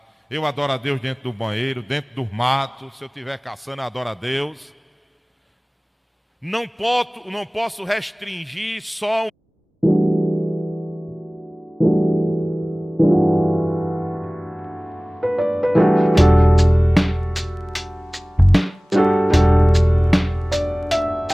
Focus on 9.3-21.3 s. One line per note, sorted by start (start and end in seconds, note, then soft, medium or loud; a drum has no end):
9.83 11.02 E3 medium
9.83 11.03 G3 medium
9.83 11.03 A3 medium
9.83 11.04 D4 medium
9.88 11.04 F#4 medium
11.80 12.72 E3 medium
11.80 12.72 G3 medium
11.80 12.73 A3 medium
11.84 12.74 D4 medium
11.84 12.74 F#4 medium
12.99 14.18 E3 medium
12.99 14.18 G3 medium
12.99 14.19 A3 medium
12.99 14.20 D4 medium
13.04 13.11 F4 medium
13.11 14.24 F#4 medium
15.23 15.38 B4 medium
15.38 15.61 D5 medium
15.63 16.00 B4 medium
15.75 16.10 E3 medium
15.75 16.10 G3 medium
15.75 16.11 A3 medium
15.79 16.12 D4 medium
15.79 16.12 F#4 medium
16.15 18.35 E1 medium
16.15 17.34 G3 medium
16.15 17.35 D4 medium
16.15 17.36 F#4 medium
16.15 closed hi-hat medium
16.20 17.36 A4 medium
16.58 shaker soft
16.97 snare loud
16.97 closed hi-hat medium
17.36 closed hi-hat soft
17.36 shaker soft
17.75 closed hi-hat medium
18.13 shaker soft
18.39 18.52 F#1 medium
18.54 snare loud
18.54 closed hi-hat medium
18.92 19.24 G3 medium
18.92 19.25 D4 medium
18.92 19.26 F#4 medium
18.92 shaker soft
18.97 19.27 A4 medium
19.30 21.33 E1 medium
19.30 20.49 G3 medium
19.30 20.50 D4 medium
19.30 20.51 F#4 medium
19.30 closed hi-hat medium
19.36 20.52 A4 medium
19.75 shaker soft
20.13 snare medium
20.13 closed hi-hat medium
20.52 20.88 D5 medium
20.52 closed hi-hat soft
20.52 shaker soft
20.91 21.28 E5 medium
20.91 closed hi-hat medium
21.30 shaker soft